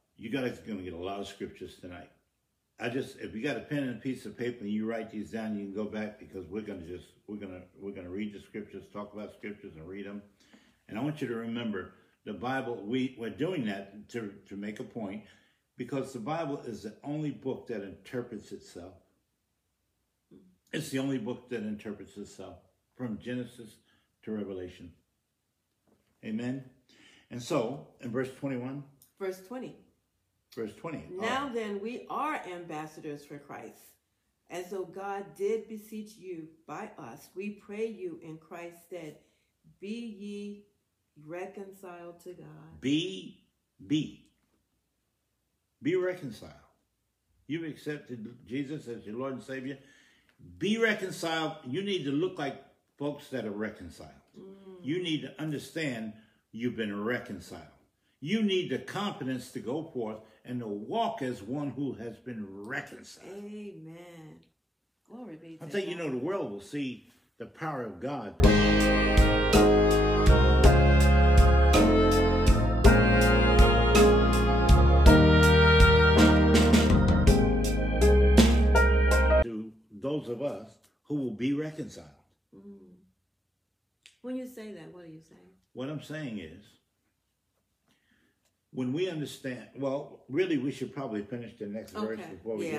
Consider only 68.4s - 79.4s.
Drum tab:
CC |x-----------|------------|------------|------------|
HH |--x-x-x-x-x-|x-x-x-x-x-x-|x-x-x-x-x-x-|x-x-x-------|
SD |------r-----|------r-----|------r-----|------o-oo--|
FT |------------|------------|------------|----------oo|
BD |o---o-----o-|o---o-----o-|o---o-----o-|o---o-------|

CC |------------|
HH |x-x-x-x-x-x-|
SD |------o-----|
FT |------------|
BD |o-----------|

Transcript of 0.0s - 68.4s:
you guys are going to get a lot of scriptures tonight. I just if you got a pen and a piece of paper and you write these down, you can go back because we're going to just we're going to we're going to read the scriptures, talk about scriptures, and read them. And I want you to remember the Bible. We we're doing that to to make a point because the Bible is the only book that interprets itself. It's the only book that interprets itself from Genesis to Revelation. Amen. And so, in verse 21, Verse 20. verse 20. Now then, we are ambassadors for Christ. As though God did beseech you by us, we pray you in Christ's stead, be ye reconciled to God. be, be, be reconciled. You've accepted Jesus as your Lord and Savior. Be reconciled. You need to look like folks that are reconciled. Mm. You need to understand you've been reconciled. You need the confidence to go forth and to walk as one who has been reconciled. Amen. Glory be to I think you know the world will see the power of God